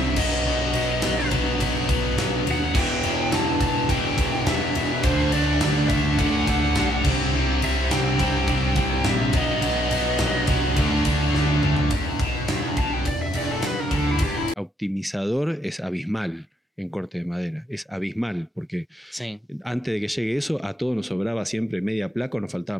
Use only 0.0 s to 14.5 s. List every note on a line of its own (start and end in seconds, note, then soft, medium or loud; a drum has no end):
0.00 0.14 C2 medium
0.00 0.15 C3 medium
0.00 0.17 C3 medium
0.00 0.16 G3 medium
0.00 0.15 C4 medium
0.00 0.16 C4 medium
0.00 0.17 E5 loud
0.16 0.42 B1 medium
0.16 0.45 B2 medium
0.16 0.45 F#3 loud
0.16 0.46 B3 loud
0.16 1.28 D#5 medium
0.16 kick loud
0.16 crash loud
0.45 0.71 B1 medium
0.45 0.74 B2 medium
0.45 0.75 F#3 medium
0.45 0.76 B3 loud
0.73 0.99 B1 medium
0.73 1.02 B2 medium
0.73 1.03 F#3 medium
0.73 1.04 B3 loud
0.73 ride medium
1.02 1.29 B1 loud
1.02 1.31 B2 medium
1.02 1.31 F#3 medium
1.02 1.33 B3 loud
1.02 snare loud
1.02 ride loud
1.31 1.56 B1 medium
1.31 1.59 B2 medium
1.31 1.60 F#3 medium
1.31 1.60 B3 loud
1.31 kick medium
1.31 ride medium
1.60 1.85 B1 loud
1.60 1.88 B2 loud
1.60 1.88 F#3 loud
1.60 1.89 B3 loud
1.60 kick medium
1.60 ride loud
1.89 2.14 B1 medium
1.89 2.16 B2 medium
1.89 2.17 F#3 medium
1.89 2.17 B3 medium
1.89 kick medium
1.89 ride medium
2.17 2.42 B1 medium
2.17 2.45 B2 medium
2.17 2.46 F#3 medium
2.17 2.47 B3 medium
2.17 snare loud
2.17 ride medium
2.47 2.72 D#2 medium
2.47 2.73 B2 medium
2.47 2.74 F#3 medium
2.47 2.74 B3 medium
2.47 ride medium
2.51 2.78 F#5 loud
2.75 3.00 E1 loud
2.75 3.03 E2 medium
2.75 3.03 B2 medium
2.75 3.03 E3 loud
2.75 3.30 G5 loud
2.75 kick loud
2.75 crash loud
3.03 3.29 E1 medium
3.03 3.32 E2 medium
3.03 3.32 B2 medium
3.03 3.32 E3 loud
3.03 ride medium
3.32 3.57 E1 loud
3.32 3.60 E2 medium
3.32 3.61 B2 medium
3.32 3.61 E3 loud
3.32 3.60 A5 loud
3.32 snare loud
3.32 ride loud
3.60 3.86 E1 medium
3.60 3.90 E2 medium
3.60 3.91 B2 medium
3.60 3.91 E3 loud
3.60 3.90 A5 medium
3.60 kick medium
3.60 ride medium
3.89 4.14 E1 loud
3.89 4.18 E2 loud
3.89 4.19 B2 loud
3.89 4.19 E3 loud
3.89 4.44 G5 loud
3.89 kick medium
3.89 ride loud
4.17 4.43 E1 loud
4.17 4.47 E2 medium
4.17 4.48 B2 medium
4.17 4.48 E3 medium
4.17 kick loud
4.17 ride medium
4.46 4.72 E1 medium
4.46 4.76 E2 medium
4.46 4.76 B2 medium
4.46 4.77 E3 medium
4.46 5.06 E5 loud
4.46 snare loud
4.46 ride loud
4.75 5.05 E1 medium
4.75 5.03 E2 medium
4.75 5.03 B2 medium
4.75 5.04 E3 medium
4.75 ride medium
5.03 5.29 D2 loud
5.03 5.33 D3 medium
5.03 5.34 A3 loud
5.03 5.34 D4 loud
5.03 5.34 C5 medium
5.03 kick loud
5.03 ride loud
5.32 5.58 D2 medium
5.32 5.62 D3 medium
5.32 5.63 A3 medium
5.32 5.63 D4 medium
5.32 5.88 D5 medium
5.32 ride medium
5.61 5.87 D2 loud
5.61 5.90 D3 medium
5.61 5.91 A3 medium
5.61 5.91 D4 loud
5.61 snare loud
5.61 ride loud
5.89 6.15 D2 medium
5.89 6.19 D3 medium
5.89 6.19 A3 medium
5.89 6.20 D4 loud
5.89 6.16 E5 medium
5.89 kick medium
5.89 ride medium
6.18 6.43 D2 loud
6.18 6.48 D3 loud
6.18 6.49 A3 loud
6.18 6.49 D4 loud
6.18 7.01 F#5 medium
6.18 kick medium
6.18 ride loud
6.47 6.72 D2 loud
6.47 6.76 D3 medium
6.47 6.77 A3 medium
6.47 6.78 D4 medium
6.47 kick medium
6.47 ride medium
6.75 7.01 B1 medium
6.75 7.04 D3 medium
6.75 7.04 A3 medium
6.75 7.04 D4 medium
6.75 snare loud
6.75 ride medium
7.04 7.30 C2 medium
7.04 7.34 C3 medium
7.04 7.34 G3 medium
7.04 7.34 C4 loud
7.04 kick loud
7.04 crash loud
7.33 7.58 C2 loud
7.33 7.62 C3 medium
7.33 7.63 G3 medium
7.33 7.63 C4 loud
7.62 7.87 C2 medium
7.62 7.90 C3 medium
7.62 7.91 G3 medium
7.62 7.91 C4 medium
7.62 7.90 E5 medium
7.62 ride medium
7.91 8.16 C2 loud
7.91 8.19 C3 medium
7.91 8.19 G3 medium
7.91 8.20 C4 loud
7.91 8.21 G5 loud
7.91 snare loud
7.91 ride loud
8.19 8.44 C2 medium
8.19 8.47 C3 medium
8.19 8.48 G3 medium
8.19 8.48 C4 medium
8.19 kick medium
8.19 ride medium
8.23 9.10 G5 loud
8.48 8.73 C2 loud
8.48 8.76 C3 loud
8.48 8.76 G3 loud
8.48 8.77 C4 loud
8.48 kick medium
8.48 ride medium
8.76 9.01 C2 loud
8.76 9.04 C3 medium
8.76 9.05 G3 medium
8.76 9.05 C4 loud
8.76 kick medium
8.76 ride medium
9.04 9.30 A#1 medium
9.04 9.32 C3 medium
9.04 9.33 G3 medium
9.04 9.33 C4 medium
9.04 snare loud
9.04 ride medium
9.09 9.36 E5 loud
9.33 9.58 B1 medium
9.33 9.62 B2 medium
9.33 9.63 F#3 loud
9.33 9.63 B3 loud
9.33 10.46 D#5 medium
9.33 kick loud
9.33 ride medium
9.62 9.87 B1 loud
9.62 9.91 B2 medium
9.62 9.91 F#3 medium
9.62 9.92 B3 loud
9.62 ride loud
9.91 10.16 B1 medium
9.91 10.20 B2 medium
9.91 10.20 F#3 medium
9.91 10.21 B3 medium
9.91 ride medium
10.18 10.45 B1 loud
10.18 10.47 B2 medium
10.18 10.48 F#3 medium
10.18 10.49 B3 medium
10.18 snare loud
10.18 ride loud
10.47 10.73 C2 medium
10.47 10.76 B2 medium
10.47 10.76 F#3 medium
10.47 10.76 B3 loud
10.47 kick medium
10.47 ride medium
10.76 11.02 D2 loud
10.76 11.04 D3 loud
10.76 11.05 A3 loud
10.76 11.05 D4 loud
10.76 kick medium
10.76 ride loud
11.05 11.30 D2 medium
11.05 11.34 D3 medium
11.05 11.35 A3 medium
11.05 11.35 D4 medium
11.05 kick medium
11.05 ride medium
11.35 11.60 D2 medium
11.35 11.62 D3 medium
11.35 11.62 A3 medium
11.35 11.62 D4 medium
11.35 snare medium
11.63 11.88 D2 medium
11.63 11.90 D3 medium
11.63 11.90 A3 medium
11.63 11.90 D4 medium
11.63 mid tom medium
11.76 floor tom loud
11.90 12.18 E1 medium
11.90 12.20 E2 medium
11.90 kick loud
11.90 ride medium
12.19 12.46 B1 medium
12.19 12.49 B2 loud
12.19 kick loud
12.19 ride medium
12.48 12.75 E1 medium
12.48 12.77 E2 loud
12.48 snare loud
12.48 ride medium
12.77 13.04 B1 loud
12.77 13.07 B2 medium
12.77 12.93 A5 medium
12.77 kick loud
12.77 ride medium
12.93 13.07 G5 medium
13.05 13.32 E1 medium
13.05 13.30 E2 medium
13.05 13.21 D5 medium
13.05 kick medium
13.05 ride medium
13.22 13.37 E5 medium
13.33 13.62 E1 loud
13.33 13.63 E2 loud
13.33 13.50 D5 medium
13.33 ride medium
13.51 13.67 A4 medium
13.62 snare loud
13.62 ride medium
13.67 13.80 B4 loud
13.80 13.93 A#4 medium
13.91 14.18 D2 medium
13.91 14.20 D3 medium
13.91 kick medium
13.91 ride medium
13.95 14.08 A4 medium
14.11 14.23 E4 medium
14.19 14.54 E1 medium
14.19 14.54 E2 medium
14.19 kick loud
14.19 ride loud
14.23 14.37 G4 medium
14.37 14.50 E4 medium
14.48 ride medium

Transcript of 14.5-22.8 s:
optimizador es abismal en corte de madera, es abismal, porque Sí. antes de que llegue eso, a todos nos sobraba siempre media placa o nos faltaba